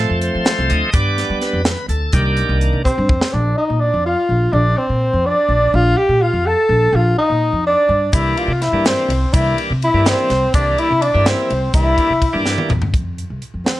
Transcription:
Already playing: tonewheel organ F3 A3 C4 A4
0.10 upright bass F2
0.21 tonewheel organ C5, closed hi-hat
0.35 upright bass F3
0.45 snare, closed hi-hat, shaker
0.59 upright bass C2
0.70 upright bass D2, tonewheel organ D#5, closed hi-hat, shaker
0.93 upright bass G2, tonewheel organ G3 B3 D4 D5, kick, closed hi-hat, shaker
1.18 snare, closed hi-hat
1.30 upright bass G3
1.41 tonewheel organ B4, snare, closed hi-hat
1.53 upright bass F2
1.65 snare, closed hi-hat, shaker
1.88 upright bass D2, tonewheel organ A4, closed hi-hat, shaker
2.13 upright bass C2, tonewheel organ D#3 A#3 D4 G4, kick, closed hi-hat, shaker
2.37 closed hi-hat
2.49 upright bass C2
2.61 closed hi-hat
2.73 upright bass C3
2.84 tenor saxophone C4, flugelhorn C5, kick, shaker
2.98 upright bass G2
3.09 upright bass F2, kick
3.21 snare
3.32 upright bass A#1, tenor saxophone D4, flugelhorn D5
3.56 tenor saxophone D#4, flugelhorn D#5
3.70 upright bass A#2
3.80 tenor saxophone D4, flugelhorn D5
3.94 upright bass F2
4.05 tenor saxophone F4, flugelhorn F5
4.29 upright bass A#1
4.52 upright bass A#1, tenor saxophone D4, flugelhorn D5
4.77 tenor saxophone C4, flugelhorn C5
4.89 upright bass A#2
5.13 upright bass F2
5.26 tenor saxophone D4, flugelhorn D5
5.49 upright bass A#1
5.74 upright bass A#1, tenor saxophone F4, flugelhorn F5
5.97 tenor saxophone G4, flugelhorn G5
6.09 upright bass A#2
6.21 tenor saxophone F4, flugelhorn F5
6.33 upright bass F2
6.46 tenor saxophone A4, flugelhorn A5
6.69 upright bass A#1
6.92 upright bass A#1, tenor saxophone F4, flugelhorn F5
7.18 tenor saxophone D#4, flugelhorn D#5
7.30 upright bass A#2
7.52 upright bass F2
7.67 tenor saxophone D4, flugelhorn D5
7.89 upright bass G2
8.13 upright bass C2, tonewheel organ E3 G3 A#3 D4, tenor saxophone E4, flugelhorn E5, kick, ride, shaker
8.37 tenor saxophone F4, flugelhorn F5, ride
8.48 upright bass C3
8.61 tenor saxophone E4, flugelhorn E5, snare, ride
8.72 upright bass G2, tonewheel organ E3 G3 A#3 D4
8.86 tenor saxophone C4, flugelhorn C5, snare, ride, shaker
9.08 upright bass C2, ride
9.33 upright bass C2, tonewheel organ E3 G3 A#3 D4, tenor saxophone E4, flugelhorn E5, kick, ride, shaker
9.58 ride
9.70 upright bass C3
9.82 tenor saxophone E4, ride
9.86 flugelhorn E5
9.94 upright bass G2, tonewheel organ E3 G3 A#3 D4
10.06 tenor saxophone C4, flugelhorn C5, snare, ride, shaker
10.30 upright bass C2, snare, ride
10.54 upright bass C2, tonewheel organ E3 G3 A#3 D4, tenor saxophone D4, flugelhorn D5, kick, ride, shaker
10.78 tenor saxophone E4, flugelhorn E5, ride
10.90 upright bass C3
11.02 tenor saxophone D4, flugelhorn D5, ride
11.14 upright bass G2, tonewheel organ E3 G3 A#3 E4
11.26 tenor saxophone C4, flugelhorn C5, snare, ride, shaker
11.50 upright bass C2, ride
11.74 upright bass C2, tonewheel organ E3 G3 A#3 D4, tenor saxophone E4, flugelhorn E5, kick, ride, shaker
11.98 kick, ride
12.10 upright bass C3
12.22 kick, ride
12.33 upright bass G2, tonewheel organ E3 G3 A#3 D4
12.46 snare, shaker
12.58 high tom
12.69 upright bass E2, mid tom, shaker
12.82 floor tom
12.93 upright bass F2, kick, closed hi-hat
13.18 closed hi-hat
13.30 upright bass C2
13.42 closed hi-hat
13.54 upright bass F2
13.65 tenor saxophone C4, snare, closed hi-hat

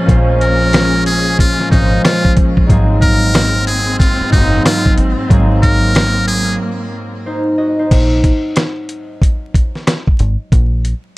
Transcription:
Already playing: string section G#3 A#3 C#4
0.06 fingered electric bass A#1, harp A#2 F3 G#3 C4, kick, closed hi-hat
0.11 harp C5
0.16 harp C#4
0.41 muted trumpet A#4, closed hi-hat
0.73 cross-stick, snare, closed hi-hat
1.06 muted trumpet G#4, closed hi-hat
1.39 muted trumpet F4, kick, closed hi-hat
1.60 snare
1.69 fingered electric bass G#1, harp A#2 F3 G#3 C#4, muted trumpet D#4, kick
1.73 harp C5, closed hi-hat
2.04 muted trumpet F4, cross-stick, snare, closed hi-hat
2.25 kick
2.37 kick, closed hi-hat
2.57 kick
2.67 fingered electric bass G#1, harp G#2 F#3 A#3 C4, string section F#3 C4, kick, closed hi-hat
2.72 harp G#4
3.02 muted trumpet A#4, kick, closed hi-hat
3.34 cross-stick, snare, closed hi-hat
3.67 muted trumpet G#4, closed hi-hat
4.00 muted trumpet F4, kick, closed hi-hat
4.21 muted fingered electric bass stroke
4.30 fingered electric bass F#1, harp G#2 F#3 A#3 C4, muted trumpet D#4, kick, closed hi-hat
4.35 harp F#4
4.41 harp G#4
4.54 snare
4.65 muted trumpet F4, cross-stick, snare, closed hi-hat
4.86 kick
4.98 fingered electric bass G#1, closed hi-hat
5.28 fingered electric bass G#1, harp G#2 F#3 A#3 C4, string section A#3, kick, closed hi-hat
5.33 harp G#4
5.63 muted trumpet A#4, kick, closed hi-hat
5.95 cross-stick, snare, closed hi-hat
6.28 muted trumpet G#4, closed hi-hat
7.26 harp D#4 C5
7.58 harp F#4 D#5
7.79 harp D#4 C5
7.91 fingered electric bass A#1, kick, closed hi-hat, crash
8.24 kick, closed hi-hat
8.56 cross-stick, snare, closed hi-hat
8.89 closed hi-hat
9.22 kick, closed hi-hat
9.54 kick, closed hi-hat
9.75 snare
9.87 cross-stick, snare, closed hi-hat
10.07 kick
10.19 fingered electric bass G#1, closed hi-hat
10.52 fingered electric bass A#1, kick, closed hi-hat
10.85 closed hi-hat

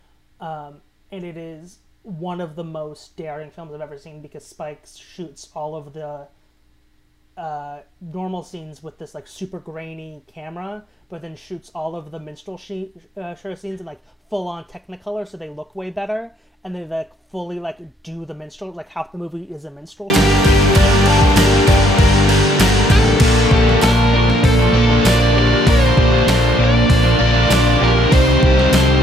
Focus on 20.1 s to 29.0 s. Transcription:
Already playing: overdriven electric guitar G2 D3 G3 A#3 D4, lead electric guitar G4, ambient pad G4 F5 G5, clean electric guitar A#4 D5
20.14 fingered electric bass G1, overdriven electric guitar G2 D3 G3 A#3 D4 A#4, clean electric guitar A#4, snare, tambourine, crash
20.44 fingered electric bass G1, overdriven electric guitar G2 D3 G3 A#3 D4 A#4, clean electric guitar G4, kick, tambourine, crash
20.74 fingered electric bass G1, overdriven electric guitar G2 D3 G3 A#3 D4 A#4, clean electric guitar D5, kick, tambourine, crash
21.06 overdriven electric guitar G2 D3 G3 A#3 D4 A#4, clean electric guitar A5, tambourine, crash
21.22 kick
21.36 fingered electric bass G1, overdriven electric guitar G2 D3 G3 A#3 D4 A#4, clean electric guitar A#4, snare, tambourine, crash
21.67 fingered electric bass G1, overdriven electric guitar G2 D3 G3 A#3 D4 A#4, clean electric guitar D5, kick, snare, tambourine, crash
21.97 fingered electric bass G1, overdriven electric guitar G2 D3 G3 A#3 D4 A#4, clean electric guitar A#4, kick, tambourine, crash
22.28 overdriven electric guitar G2 D3 G3 A#3 D4 A#4, clean electric guitar G4, tambourine, crash
22.58 fingered electric bass G1, overdriven electric guitar G2 D3 G3 A#3 D4 A#4, clean electric guitar A#4, snare, tambourine, crash
22.89 fingered electric bass A1, overdriven electric guitar G2 D3 G3 A#3 D4 A#4, clean electric guitar G4, lead electric guitar A4, kick, tambourine, crash
23.20 fingered electric bass A#1, overdriven electric guitar A#2 D3 F3 A#3 D4 F4, clean electric guitar A#3, kick, open hi-hat, crash
23.50 fingered electric bass A#1, overdriven electric guitar D3 A#3 D4 F4, clean electric guitar G4, kick
23.66 overdriven electric guitar F3 A#3 D4, snare
23.81 fingered electric bass A#1, overdriven electric guitar A#2 D3 F3 A#3 D4 F4, lead electric guitar A#4, clean electric guitar A5, snare, open hi-hat, tambourine
24.13 overdriven electric guitar D3 F3 A#3 D4 F4, clean electric guitar D5
24.29 overdriven electric guitar A#3 D4 F4, muted overdriven electric guitar stroke, snare
24.43 fingered electric bass A#1, lead electric guitar A4, clean electric guitar C5, kick, open hi-hat
24.58 overdriven electric guitar F3 A#3 D4 F4
24.73 fingered electric bass A#1, overdriven electric guitar A#2 D3 F3 A#3 D4 F4, clean electric guitar A#3, muted overdriven electric guitar stroke
24.90 overdriven electric guitar F3 A#3 D4 F4
25.04 fingered electric bass A#1, overdriven electric guitar A#2 D3 F3 A#3 D4 F4, clean electric guitar D5, snare, open hi-hat, tambourine
25.08 lead electric guitar D5
25.35 overdriven electric guitar D3 F3 A#3 D4 F4, clean electric guitar G4, lead electric guitar D5
25.51 overdriven electric guitar F3 A#3 D4 F4
25.66 fingered electric bass A#1, overdriven electric guitar A#2 D3 F3 A#3 D4 F4, clean electric guitar A#4, lead electric guitar C5, kick, open hi-hat
25.97 fingered electric bass A#1, overdriven electric guitar D3 A#3 D4 F4, clean electric guitar G4, kick
26.12 overdriven electric guitar F3 A#3 D4
26.26 fingered electric bass A#1, overdriven electric guitar A#2 D3 F3 A#3 D4 F4, clean electric guitar A4, snare, open hi-hat, tambourine
26.58 fingered electric bass A#1, overdriven electric guitar D3 F3 A#3 D4 F4, clean electric guitar D5
26.64 lead electric guitar D5
26.73 overdriven electric guitar A#3 D4 F4, muted overdriven electric guitar stroke
26.89 fingered electric bass A#1, clean electric guitar C5, kick, open hi-hat
27.03 overdriven electric guitar F3 A#3 D4 F4
27.18 fingered electric bass A#1, overdriven electric guitar D3 F3 A#3 D4 F4, clean electric guitar A#4, muted overdriven electric guitar stroke
27.22 overdriven electric guitar A#2
27.34 overdriven electric guitar F3 A#3 D4 F4
27.48 fingered electric bass A#1, overdriven electric guitar A#2 D3 F3 A#3 D4 F4, clean electric guitar D5, open hi-hat, tambourine
27.52 snare
27.80 fingered electric bass A#1, overdriven electric guitar D3 F3 A#3 D4 F4, clean electric guitar G4, lead electric guitar A#4
27.95 overdriven electric guitar F3 A#3 D4 F4
28.11 fingered electric bass C2, overdriven electric guitar C3 D#3 G3 C4 D#4 G4, clean electric guitar C5, lead electric guitar C5, kick, open hi-hat
28.43 fingered electric bass C2, overdriven electric guitar D#3 G3 C4 G4, clean electric guitar G4, kick
28.55 overdriven electric guitar G3 C4 D#4, snare
28.72 fingered electric bass C2, overdriven electric guitar C3 D#3 G3 C4 D#4, clean electric guitar A4, snare, open hi-hat, tambourine
28.76 overdriven electric guitar G4

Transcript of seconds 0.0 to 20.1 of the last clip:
Um, and it is one of the most daring films I've ever seen because Spike shoots all of the uh, normal scenes with this like super grainy camera, but then shoots all of the minstrel she- uh, show scenes in like full on Technicolor, so they look way better, and they like fully like do the minstrel like half the movie is a minstrel